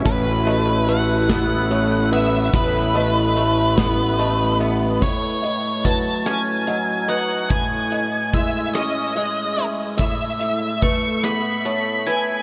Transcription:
<<
  \new Staff \with { instrumentName = "Lead electric guitar" } { \time 6/8 \key a \lydian \tempo 4. = 48 b'4 fis''4. e''8 | b'2~ b'8 r8 | cis''4 a''8 gis''4 fis''8 | gis''4 e''8 dis''4 r8 |
e''4 cis'''8 b''4 gis''8 | }
  \new Staff \with { instrumentName = "Felt piano" } { \time 6/8 \key a \lydian r8 dis''8 b'4 cis''8 b'8~ | b'8 dis''8 e''4 dis''8 e''8 | r8 dis''8 b'4 dis''8 b'8~ | b'8 dis''8 e'4 dis''8 e''8 |
r8 e''8 b'4 cis''8 b'8 | }
  \new Staff \with { instrumentName = "Ambient pad" } { \time 6/8 \key a \lydian <a e' b'>2.~ | <a e' b'>2. | r2. | r2. |
r2. | }
  \new Staff \with { instrumentName = "Clean electric guitar" } { \time 6/8 \key a \lydian a,8 a8 a8 b8 a8 b8 | a,8 a8 a8 b8 a8 b8 | a,4 fis8 cis'8 fis8 dis'8 | a,4 gis8 cis'8 gis4 |
a,4 a8 b8 a8 e'8 | }
  \new Staff \with { instrumentName = "Fingered electric bass" } { \clef bass \time 6/8 \key a \lydian a,,2. | a,,2. | r2. | r2. |
r2. | }
  \new DrumStaff \with { instrumentName = "Drums" } \drummode { \time 6/8 <hh bd>8 hh8 hh8 <hh bd sn>8 hh8 hh8 | <hh bd>8 hh8 hh8 <hh bd sn>8 hh8 hh8 | <hh bd>8 hh8 <hh bd>8 <hh ss>8 hh8 hh8 | <hh bd>8 hh8 <hh bd>8 <hh ss>8 hh8 hh8 |
<hh bd>8 hh8 <hh bd>8 <hh ss>8 hh8 hh8 | }
>>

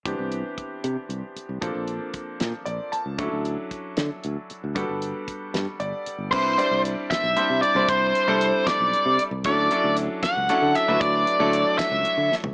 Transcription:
<<
  \new Staff \with { instrumentName = "Lead electric guitar" } { \time 6/8 \key c \lydian \tempo 4. = 77 r2. | r2. | r2. | r2. |
c''4 r8 e''4 d''8 | c''4. d''4 r8 | d''4 r8 fis''4 e''8 | d''4. e''4 r8 | }
  \new Staff \with { instrumentName = "Grand piano" } { \time 6/8 \key c \lydian << { r2. | r2 d''8 a''8 | r2. | r2 d''4 |
r2. | r2. | r2. | r2. | } \\ { <e b c' d' g'>2. | <f bes c' d' a'>2. | <fis cis' d' e' a'>2. | <g b d' fis' a'>2. |
<g c' d' e' b'>8 <g c' d' e' d''>4. <g c' d' e' c''>8. <g c' d' e' c''>16~ | <g c' d' e' c''>8. <g c' d' e' a'>2 r16 | <fis cis' d' e' a'>8 <fis cis' d' e' a'>4. <fis cis' d' e' a'>8. <fis a d' e' b'>16~ | <fis a d' e' b'>8. <fis a d' e' a'>2 r16 | } >> }
  \new Staff \with { instrumentName = "Fingered electric bass" } { \clef bass \time 6/8 \key c \lydian c,16 c,8 r8. c16 r16 c,16 r8 c,16 | bes,,16 bes,,8 r8. bes,16 r16 bes,,16 r8 des,16 | d,16 d,8 r8. d16 r16 d,16 r8 d,16 | g,,16 g,,8 r8. g,16 r16 g,,16 r8 g,,16 |
c,8 r16 c,8 r8 b,,16 r16 c16 r16 c,16 | c,8 r16 c,8 r8 b,,16 r16 c16 r16 c,16 | d,8 r16 d,8 r8 cis,16 r16 d16 r16 d,16 | d,8 r16 d,8 r8 cis,16 r16 d16 r16 cis,16 | }
  \new DrumStaff \with { instrumentName = "Drums" } \drummode { \time 6/8 <hh bd>8 hh8 <hh bd>8 hh8 hh8 hh8 | <hh bd>8 hh8 <hh bd>8 <hh sn>8 hh8 hh8 | <hh bd>8 hh8 <hh bd>8 <hh sn>8 hh8 hh8 | <hh bd>8 hh8 <hh bd>8 <hh sn>8 hh8 hh8 |
<cymc bd>8 hh8 hh8 <hh bd sn>8 hh8 hh8 | <hh bd>8 hh8 hh8 <hh bd sn>8 hh8 hh8 | <hh bd>8 hh8 hh8 <hh bd sn>8 hh8 hh8 | <hh bd>8 hh8 hh8 <hh bd sn>8 hh8 sn16 tomfh16 | }
>>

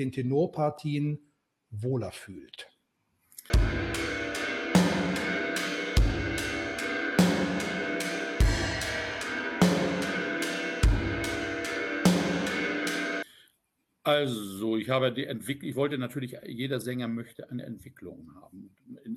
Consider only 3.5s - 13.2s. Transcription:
\new DrumStaff \with { instrumentName = "Drums" } \drummode { \time 6/8 \tempo 4. = 49 <bd cymr>8 cymr8 cymr8 <cymr sn>8 cymr8 cymr8 | <bd cymr>8 cymr8 cymr8 <cymr sn>8 cymr8 cymr8 | <cymc bd>8 cymr8 cymr8 <cymr sn>8 cymr8 cymr8 | <bd cymr>8 cymr8 cymr8 <cymr sn>8 cymr8 cymr8 | }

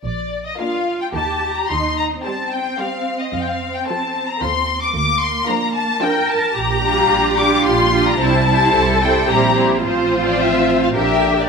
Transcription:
<<
  \new Staff \with { instrumentName = "Violin section" } { \time 3/4 \key bes \major \tempo 4 = 110 d''8. ees''16 f''8. g''16 a''8. bes''16 | c'''8 bes''8 a''8 g''8 f''8. ees''16 | f''32 g''32 f''8 g''16 a''8. bes''16 c'''8. d'''16 | d'''8 c'''8 bes''8 a''8 g''8 a''8 |
\key g \dorian bes''4. d'''8 c'''8. bes''16 | a''4. g''8 bes''8 r8 | c''8. d''16 e''8. f''16 e''8. d''16 | }
  \new Staff \with { instrumentName = "Violin section" } { \time 3/4 \key bes \major r4 <f' bes'>4 <g' bes'>4 | r4 <g' c''>4 <g' c''>4 | r4 <a' c''>4 <a' c''>4 | r4 <f' bes'>4 <f' bes'>4 |
\key g \dorian r8 <f' g'>4 <f' g'>4 <f' g'>8 | <e' c''>8 <e' c''>4 <e' c''>8 <e' c''>8 <e' c''>8 | <f' c''>2 <g' bes'>4 | }
  \new Staff \with { instrumentName = "Cello section" } { \time 3/4 \key bes \major r4 f'4 g'4 | ees'4 c'2~ | c'2. | bes2 bes'4 |
\key g \dorian g'2 f'4 | e'4 a'4 g'4 | f'2 g'4 | }
  \new Staff \with { instrumentName = "Viola section" } { \time 3/4 \key bes \major r4 <bes d'>4 <bes ees'>4 | r4 <g c'>4 <g c'>4 | r4 <f c'>4 <f f'>4 | r4 <f d'>4 <f d'>4 |
\key g \dorian r8 <g d'>4 <g d'>4 <g d'>8 | <g c'>8 <g c'>4 <g c'>8 <g c'>8 <g c'>8 | <f c'>2 <d d'>4 | }
  \new Staff \with { instrumentName = "Double bass section" } { \clef bass \time 3/4 \key bes \major bes,,4 r4 ees,4 | ees,4 r2 | f,4 r4 ees,4 | d,4 r2 |
\key g \dorian bes,,4 bes,,4 bes,,4 | c,4 c,4 bes,,4 | a,,2 bes,,4 | }
>>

